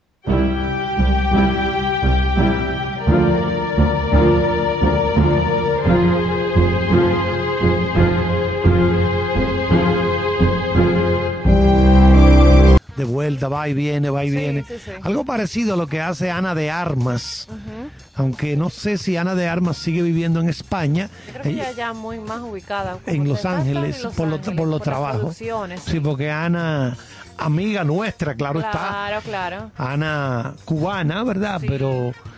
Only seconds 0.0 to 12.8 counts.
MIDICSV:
0, 0, Header, 1, 9, 480
1, 0, Start_track
1, 0, Tempo, 697674
1, 200, Time_signature, 4, 2, 24, 8
1, 8789, End_track
2, 0, Start_track
2, 0, Title_t, "Violin section"
2, 0, Program_c, 0, 48
2, 7881, Note_on_c, 0, 79, 34
2, 8333, Note_off_c, 0, 79, 0
2, 8362, Note_on_c, 0, 86, 43
2, 8714, Note_off_c, 0, 86, 0
2, 8717, Note_on_c, 0, 84, 37
2, 8789, Note_off_c, 0, 84, 0
2, 8789, End_track
3, 0, Start_track
3, 0, Title_t, "Violin section"
3, 0, Program_c, 1, 48
3, 198, Note_on_c, 1, 79, 28
3, 202, Note_on_c, 1, 67, 27
3, 2092, Note_off_c, 1, 79, 0
3, 2094, Note_off_c, 1, 67, 0
3, 2115, Note_on_c, 1, 74, 30
3, 2118, Note_on_c, 1, 70, 30
3, 4010, Note_off_c, 1, 74, 0
3, 4012, Note_off_c, 1, 70, 0
3, 4039, Note_on_c, 1, 72, 36
3, 4044, Note_on_c, 1, 68, 36
3, 5935, Note_off_c, 1, 68, 0
3, 5951, Note_off_c, 1, 72, 0
3, 5955, Note_on_c, 1, 68, 41
3, 5959, Note_on_c, 1, 72, 41
3, 7713, Note_off_c, 1, 68, 0
3, 7715, Note_off_c, 1, 72, 0
3, 7877, Note_on_c, 1, 67, 29
3, 7879, Note_on_c, 1, 72, 33
3, 8789, Note_off_c, 1, 67, 0
3, 8789, Note_off_c, 1, 72, 0
3, 8789, End_track
4, 0, Start_track
4, 0, Title_t, "French horn section"
4, 0, Program_c, 2, 60
4, 7872, Note_on_c, 2, 55, 47
4, 8329, Note_off_c, 2, 55, 0
4, 8352, Note_on_c, 2, 62, 49
4, 8716, Note_off_c, 2, 62, 0
4, 8723, Note_on_c, 2, 60, 49
4, 8789, Note_off_c, 2, 60, 0
4, 8789, End_track
5, 0, Start_track
5, 0, Title_t, "Viola section"
5, 0, Program_c, 3, 48
5, 194, Note_on_c, 3, 64, 34
5, 197, Note_on_c, 3, 55, 37
5, 420, Note_off_c, 3, 64, 0
5, 422, Note_off_c, 3, 55, 0
5, 678, Note_on_c, 3, 55, 22
5, 733, Note_off_c, 3, 55, 0
5, 920, Note_on_c, 3, 64, 31
5, 921, Note_on_c, 3, 55, 36
5, 1143, Note_off_c, 3, 64, 0
5, 1144, Note_off_c, 3, 55, 0
5, 1402, Note_on_c, 3, 55, 26
5, 1457, Note_off_c, 3, 55, 0
5, 1635, Note_on_c, 3, 64, 28
5, 1639, Note_on_c, 3, 55, 30
5, 1861, Note_off_c, 3, 64, 0
5, 1863, Note_off_c, 3, 55, 0
5, 2122, Note_on_c, 3, 65, 37
5, 2124, Note_on_c, 3, 53, 36
5, 2344, Note_off_c, 3, 65, 0
5, 2346, Note_off_c, 3, 53, 0
5, 2595, Note_on_c, 3, 53, 28
5, 2597, Note_on_c, 3, 58, 29
5, 2650, Note_off_c, 3, 53, 0
5, 2652, Note_off_c, 3, 58, 0
5, 2841, Note_on_c, 3, 65, 40
5, 2845, Note_on_c, 3, 53, 41
5, 3064, Note_off_c, 3, 65, 0
5, 3066, Note_off_c, 3, 53, 0
5, 3314, Note_on_c, 3, 53, 33
5, 3319, Note_on_c, 3, 58, 30
5, 3369, Note_off_c, 3, 53, 0
5, 3374, Note_off_c, 3, 58, 0
5, 3557, Note_on_c, 3, 53, 34
5, 3557, Note_on_c, 3, 65, 36
5, 3782, Note_off_c, 3, 53, 0
5, 3782, Note_off_c, 3, 65, 0
5, 4036, Note_on_c, 3, 65, 42
5, 4038, Note_on_c, 3, 53, 48
5, 4261, Note_off_c, 3, 65, 0
5, 4262, Note_off_c, 3, 53, 0
5, 4515, Note_on_c, 3, 53, 29
5, 4518, Note_on_c, 3, 56, 27
5, 4571, Note_off_c, 3, 53, 0
5, 4573, Note_off_c, 3, 56, 0
5, 4757, Note_on_c, 3, 53, 44
5, 4757, Note_on_c, 3, 65, 44
5, 4982, Note_off_c, 3, 53, 0
5, 4982, Note_off_c, 3, 65, 0
5, 5237, Note_on_c, 3, 53, 34
5, 5238, Note_on_c, 3, 56, 35
5, 5292, Note_off_c, 3, 53, 0
5, 5293, Note_off_c, 3, 56, 0
5, 5466, Note_on_c, 3, 53, 45
5, 5467, Note_on_c, 3, 65, 40
5, 5696, Note_off_c, 3, 53, 0
5, 5696, Note_off_c, 3, 65, 0
5, 5947, Note_on_c, 3, 53, 49
5, 5949, Note_on_c, 3, 65, 46
5, 6176, Note_off_c, 3, 53, 0
5, 6178, Note_off_c, 3, 65, 0
5, 6431, Note_on_c, 3, 53, 28
5, 6431, Note_on_c, 3, 56, 31
5, 6486, Note_off_c, 3, 53, 0
5, 6486, Note_off_c, 3, 56, 0
5, 6679, Note_on_c, 3, 53, 47
5, 6680, Note_on_c, 3, 65, 38
5, 6903, Note_off_c, 3, 53, 0
5, 6903, Note_off_c, 3, 65, 0
5, 7156, Note_on_c, 3, 56, 32
5, 7158, Note_on_c, 3, 53, 26
5, 7211, Note_off_c, 3, 56, 0
5, 7213, Note_off_c, 3, 53, 0
5, 7393, Note_on_c, 3, 53, 35
5, 7394, Note_on_c, 3, 65, 40
5, 7620, Note_off_c, 3, 53, 0
5, 7620, Note_off_c, 3, 65, 0
5, 7876, Note_on_c, 3, 67, 37
5, 7877, Note_on_c, 3, 64, 37
5, 8789, Note_off_c, 3, 64, 0
5, 8789, Note_off_c, 3, 67, 0
5, 8789, End_track
6, 0, Start_track
6, 0, Title_t, "Trombone section"
6, 0, Program_c, 4, 61
6, 7864, Note_on_c, 4, 52, 40
6, 7869, Note_on_c, 4, 55, 38
6, 8789, Note_off_c, 4, 52, 0
6, 8789, Note_off_c, 4, 55, 0
6, 8789, End_track
7, 0, Start_track
7, 0, Title_t, "Cello section"
7, 0, Program_c, 5, 48
7, 193, Note_on_c, 5, 36, 30
7, 248, Note_off_c, 5, 36, 0
7, 672, Note_on_c, 5, 36, 22
7, 727, Note_off_c, 5, 36, 0
7, 916, Note_on_c, 5, 36, 34
7, 971, Note_off_c, 5, 36, 0
7, 1395, Note_on_c, 5, 36, 23
7, 1450, Note_off_c, 5, 36, 0
7, 1634, Note_on_c, 5, 36, 37
7, 1689, Note_off_c, 5, 36, 0
7, 2119, Note_on_c, 5, 38, 37
7, 2174, Note_off_c, 5, 38, 0
7, 2604, Note_on_c, 5, 38, 28
7, 2659, Note_off_c, 5, 38, 0
7, 2842, Note_on_c, 5, 38, 39
7, 2897, Note_off_c, 5, 38, 0
7, 3321, Note_on_c, 5, 38, 31
7, 3376, Note_off_c, 5, 38, 0
7, 3554, Note_on_c, 5, 38, 47
7, 3609, Note_off_c, 5, 38, 0
7, 4033, Note_on_c, 5, 41, 43
7, 4088, Note_off_c, 5, 41, 0
7, 4514, Note_on_c, 5, 41, 33
7, 4569, Note_off_c, 5, 41, 0
7, 4753, Note_on_c, 5, 41, 45
7, 4808, Note_off_c, 5, 41, 0
7, 5236, Note_on_c, 5, 41, 31
7, 5291, Note_off_c, 5, 41, 0
7, 5475, Note_on_c, 5, 41, 46
7, 5530, Note_off_c, 5, 41, 0
7, 5954, Note_on_c, 5, 41, 48
7, 6009, Note_off_c, 5, 41, 0
7, 6432, Note_on_c, 5, 41, 32
7, 6487, Note_off_c, 5, 41, 0
7, 6673, Note_on_c, 5, 41, 42
7, 6728, Note_off_c, 5, 41, 0
7, 7155, Note_on_c, 5, 41, 26
7, 7210, Note_off_c, 5, 41, 0
7, 7398, Note_on_c, 5, 41, 36
7, 7453, Note_off_c, 5, 41, 0
7, 7874, Note_on_c, 5, 36, 36
7, 8789, Note_off_c, 5, 36, 0
7, 8789, End_track
8, 0, Start_track
8, 0, Title_t, "Double bass section"
8, 0, Program_c, 6, 48
8, 197, Note_on_c, 6, 36, 30
8, 252, Note_off_c, 6, 36, 0
8, 683, Note_on_c, 6, 36, 25
8, 738, Note_off_c, 6, 36, 0
8, 922, Note_on_c, 6, 36, 32
8, 977, Note_off_c, 6, 36, 0
8, 1406, Note_on_c, 6, 36, 27
8, 1461, Note_off_c, 6, 36, 0
8, 1643, Note_on_c, 6, 36, 37
8, 1698, Note_off_c, 6, 36, 0
8, 2127, Note_on_c, 6, 38, 36
8, 2182, Note_off_c, 6, 38, 0
8, 2601, Note_on_c, 6, 38, 29
8, 2656, Note_off_c, 6, 38, 0
8, 2847, Note_on_c, 6, 38, 37
8, 2902, Note_off_c, 6, 38, 0
8, 3321, Note_on_c, 6, 38, 29
8, 3376, Note_off_c, 6, 38, 0
8, 3562, Note_on_c, 6, 38, 40
8, 3617, Note_off_c, 6, 38, 0
8, 4045, Note_on_c, 6, 29, 43
8, 4100, Note_off_c, 6, 29, 0
8, 4525, Note_on_c, 6, 29, 35
8, 4581, Note_off_c, 6, 29, 0
8, 4762, Note_on_c, 6, 29, 44
8, 4818, Note_off_c, 6, 29, 0
8, 5242, Note_on_c, 6, 29, 33
8, 5297, Note_off_c, 6, 29, 0
8, 5487, Note_on_c, 6, 29, 45
8, 5542, Note_off_c, 6, 29, 0
8, 5966, Note_on_c, 6, 29, 45
8, 6021, Note_off_c, 6, 29, 0
8, 6446, Note_on_c, 6, 29, 33
8, 6501, Note_off_c, 6, 29, 0
8, 6684, Note_on_c, 6, 29, 41
8, 6739, Note_off_c, 6, 29, 0
8, 7160, Note_on_c, 6, 29, 26
8, 7215, Note_off_c, 6, 29, 0
8, 7396, Note_on_c, 6, 29, 34
8, 7451, Note_off_c, 6, 29, 0
8, 7881, Note_on_c, 6, 36, 34
8, 8789, Note_off_c, 6, 36, 0
8, 8789, End_track
9, 0, Start_track
9, 0, Title_t, "Taiko and cinematic ensemble drums"
9, 7876, Note_on_c, 9, 41, 36
9, 7945, Note_off_c, 9, 41, 0
9, 8599, Note_on_c, 9, 41, 25
9, 8668, Note_off_c, 9, 41, 0
9, 8789, End_track
0, 0, End_of_file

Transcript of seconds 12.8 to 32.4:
de vuelta, va y viene, va y Sí, viene. sí, sí. Algo parecido a lo que hace Ana de Armas, aunque no sé si Ana de Armas sigue viviendo en España. Yo creo que Ella- ya muy más ubicada. en Los Ángeles por, los- Ángeles, por los trabajos. Sí, porque Ana, amiga nuestra, claro, está. Claro, claro. Ana cubana, ¿verdad? Sí. Pero